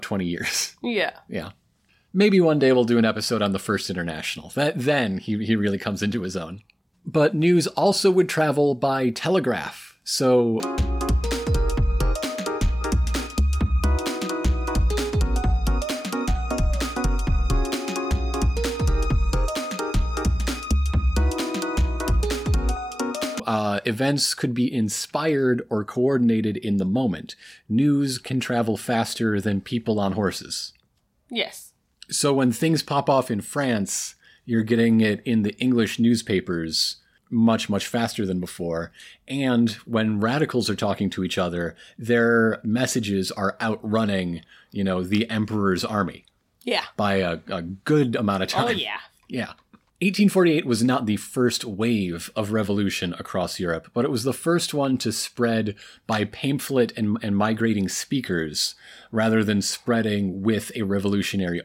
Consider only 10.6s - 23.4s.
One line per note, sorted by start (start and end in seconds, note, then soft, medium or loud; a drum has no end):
10.60 10.97 C#4 medium
10.60 10.97 F4 medium
10.60 10.97 F#4 medium
10.60 10.97 G#4 medium
10.60 23.40 D#6 medium
10.60 closed hi-hat loud
10.78 10.84 C#2 medium
10.78 kick medium
10.78 snare medium
10.78 closed hi-hat medium
11.01 11.11 C#4 medium
11.01 11.11 F4 medium
11.01 11.11 F#4 medium
11.01 11.11 G#4 loud
11.01 closed hi-hat soft
11.09 11.21 A#1 medium
11.09 kick loud
11.09 closed hi-hat loud
11.24 11.30 A#4 medium
11.24 snare soft
11.24 closed hi-hat medium
11.32 11.41 A#4 medium
11.32 snare loud
11.47 11.52 A#4 medium
11.47 kick loud
11.47 closed hi-hat soft
11.54 11.75 F1 medium
11.54 11.71 D#4 medium
11.54 11.71 G4 medium
11.54 11.71 G#4 medium
11.54 11.99 A#4 medium
11.54 11.71 A#4 medium
11.54 closed hi-hat loud
11.70 closed hi-hat medium
11.77 11.97 F1 loud
11.77 kick loud
12.00 12.13 F1 loud
12.00 12.11 D#4 loud
12.00 12.11 G4 medium
12.00 12.11 G#4 medium
12.00 12.11 A#4 loud
12.00 12.12 C5 medium
12.00 closed hi-hat loud
12.15 12.46 D#5 medium
12.15 closed hi-hat medium
12.23 snare loud
12.38 snare medium
12.38 closed hi-hat medium
12.46 12.57 D#4 loud
12.46 12.57 G4 medium
12.46 12.57 G#4 medium
12.46 12.57 A#4 loud
12.46 closed hi-hat loud
12.61 12.68 D#1 medium
12.61 kick medium
12.61 snare medium
12.61 closed hi-hat medium
12.84 12.90 D#4 loud
12.84 12.90 G4 medium
12.84 12.90 G#4 medium
12.84 12.90 A#4 loud
12.84 closed hi-hat medium
12.92 13.04 C2 medium
12.92 kick loud
12.92 closed hi-hat loud
13.07 snare soft
13.07 closed hi-hat medium
13.15 snare loud
13.30 closed hi-hat soft
13.38 13.58 C#2 medium
13.38 closed hi-hat loud
13.53 closed hi-hat medium
13.61 13.81 C#2 loud
13.61 kick loud
13.84 13.96 C#2 loud
13.84 14.28 D#4 medium
13.84 14.27 E4 medium
13.84 14.27 F#4 medium
13.84 14.28 B4 loud
13.84 closed hi-hat loud
13.99 closed hi-hat medium
14.07 snare loud
14.22 snare medium
14.22 closed hi-hat medium
14.29 14.64 D#4 medium
14.29 14.64 E4 medium
14.29 14.64 F#4 medium
14.29 14.64 B4 medium
14.29 closed hi-hat loud
14.44 14.51 B1 medium
14.44 kick medium
14.44 snare medium
14.44 closed hi-hat medium
14.67 14.78 D#4 medium
14.67 14.78 E4 medium
14.67 14.78 F#4 medium
14.67 14.78 B4 loud
14.67 closed hi-hat soft
14.75 14.87 G#1 medium
14.75 kick loud
14.75 closed hi-hat loud
14.90 14.97 G#4 medium
14.90 snare soft
14.90 closed hi-hat medium
14.98 15.08 G#4 medium
14.98 snare loud
15.13 15.18 G#4 medium
15.13 kick loud
15.13 closed hi-hat soft
15.21 15.41 G#1 medium
15.21 15.37 B3 medium
15.21 15.37 C#4 medium
15.21 15.37 F#4 medium
15.21 15.37 A#4 medium
15.21 closed hi-hat loud
15.36 15.41 F#5 medium
15.36 closed hi-hat medium
15.44 15.64 G#1 loud
15.44 15.53 F#5 medium
15.44 kick loud
15.67 15.79 G#1 loud
15.67 15.78 B3 medium
15.67 15.78 C#4 medium
15.67 15.78 F#4 medium
15.67 15.78 A#4 loud
15.67 closed hi-hat loud
15.82 16.25 D#5 medium
15.82 closed hi-hat medium
15.90 snare loud
16.05 snare medium
16.05 closed hi-hat medium
16.12 16.23 B3 medium
16.12 16.23 C#4 medium
16.12 16.23 F#4 medium
16.12 16.23 A#4 loud
16.12 closed hi-hat loud
16.28 16.34 F#1 medium
16.28 16.33 F#5 medium
16.28 kick medium
16.28 snare medium
16.28 closed hi-hat medium
16.35 16.45 F#5 medium
16.50 16.56 B3 loud
16.50 16.56 C#4 medium
16.50 16.56 F#4 medium
16.50 16.56 A#4 loud
16.50 16.81 D#5 medium
16.50 closed hi-hat medium
16.58 16.71 D#1 medium
16.58 kick loud
16.58 closed hi-hat loud
16.73 snare soft
16.73 closed hi-hat medium
16.81 snare loud
16.96 17.02 B3 medium
16.96 17.02 C#4 medium
16.96 17.02 F#4 medium
16.96 17.02 B4 medium
16.96 closed hi-hat soft
17.04 17.24 F#1 medium
17.04 17.15 B3 medium
17.04 17.15 C#4 medium
17.04 17.15 F#4 medium
17.04 17.15 A#4 loud
17.04 closed hi-hat loud
17.19 closed hi-hat medium
17.27 17.47 D#1 loud
17.27 kick loud
17.50 17.62 D#1 loud
17.50 17.94 C#4 medium
17.50 17.94 F4 medium
17.50 17.94 F#4 medium
17.50 17.94 G#4 loud
17.50 closed hi-hat loud
17.65 closed hi-hat medium
17.73 snare loud
17.88 snare medium
17.88 closed hi-hat medium
17.96 18.30 C#4 medium
17.96 18.30 F4 medium
17.96 18.30 F#4 medium
17.96 18.30 G#4 medium
17.96 closed hi-hat loud
18.11 18.17 C#2 medium
18.11 kick medium
18.11 snare medium
18.11 closed hi-hat medium
18.34 18.44 C#4 medium
18.34 18.44 F4 medium
18.34 18.44 F#4 medium
18.34 18.44 G#4 loud
18.34 closed hi-hat medium
18.42 18.54 A#1 medium
18.42 kick loud
18.42 closed hi-hat loud
18.57 18.63 A#4 medium
18.57 snare soft
18.57 closed hi-hat medium
18.64 18.74 A#4 medium
18.64 snare loud
18.79 18.84 A#4 medium
18.79 kick loud
18.79 closed hi-hat soft
18.87 19.07 F1 medium
18.87 19.04 D#4 medium
18.87 19.04 G4 medium
18.87 19.04 G#4 medium
18.87 19.04 A#4 medium
18.87 19.32 A#4 medium
18.87 closed hi-hat loud
19.03 closed hi-hat medium
19.10 19.30 F1 loud
19.10 kick loud
19.33 19.46 F1 loud
19.33 19.44 D#4 medium
19.33 19.44 G4 medium
19.33 19.44 G#4 medium
19.33 19.44 A#4 loud
19.33 19.45 C5 medium
19.33 closed hi-hat loud
19.48 19.79 D#5 loud
19.48 closed hi-hat medium
19.56 snare loud
19.71 snare medium
19.71 closed hi-hat medium
19.79 19.90 D#4 medium
19.79 19.90 G4 medium
19.79 19.90 G#4 medium
19.79 19.90 A#4 loud
19.79 closed hi-hat loud
19.94 20.00 D#1 medium
19.94 kick medium
19.94 snare medium
19.94 closed hi-hat medium
20.17 20.23 D#4 loud
20.17 20.23 G4 medium
20.17 20.23 G#4 medium
20.17 20.23 A#4 loud
20.17 closed hi-hat medium
20.25 20.37 C2 medium
20.25 kick loud
20.25 closed hi-hat loud
20.40 snare soft
20.40 closed hi-hat medium
20.48 snare loud
20.63 closed hi-hat soft
20.71 20.91 C#2 medium
20.71 closed hi-hat loud
20.86 closed hi-hat medium
20.93 21.14 C#2 loud
20.93 kick loud
21.16 21.29 C#2 loud
21.16 21.60 D#4 medium
21.16 21.60 E4 medium
21.16 21.60 F#4 medium
21.16 21.60 B4 loud
21.16 closed hi-hat loud
21.31 closed hi-hat medium
21.39 snare loud
21.54 snare medium
21.54 closed hi-hat medium
21.62 21.97 D#4 medium
21.62 21.97 E4 medium
21.62 21.97 F#4 medium
21.62 21.97 B4 medium
21.62 closed hi-hat loud
21.77 21.84 B1 medium
21.77 kick medium
21.77 snare medium
21.77 closed hi-hat medium
22.00 22.10 D#4 medium
22.00 22.10 E4 medium
22.00 22.10 F#4 medium
22.00 22.10 B4 loud
22.00 closed hi-hat medium
22.08 22.20 G#1 medium
22.08 kick loud
22.08 closed hi-hat loud
22.23 22.29 G#4 loud
22.23 snare soft
22.23 closed hi-hat medium
22.31 22.41 G#4 medium
22.31 snare loud
22.46 22.51 G#4 medium
22.46 kick loud
22.46 closed hi-hat soft
22.54 22.74 G#1 medium
22.54 22.70 B3 medium
22.54 22.70 C#4 medium
22.54 22.70 F#4 medium
22.54 22.70 A#4 medium
22.54 closed hi-hat loud
22.69 22.74 F#5 medium
22.69 closed hi-hat medium
22.76 22.86 F#5 medium
22.92 closed hi-hat soft
22.99 23.10 B3 medium
22.99 23.10 C#4 medium
22.99 23.10 F#4 medium
22.99 23.10 A#4 loud
22.99 closed hi-hat loud
23.15 23.40 D#5 medium
23.15 closed hi-hat medium
23.22 snare loud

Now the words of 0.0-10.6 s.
20 years. yeah. Yeah. Maybe one day we'll do an episode on the First International. That then he, he really comes into his own. But news also would travel by telegraph. So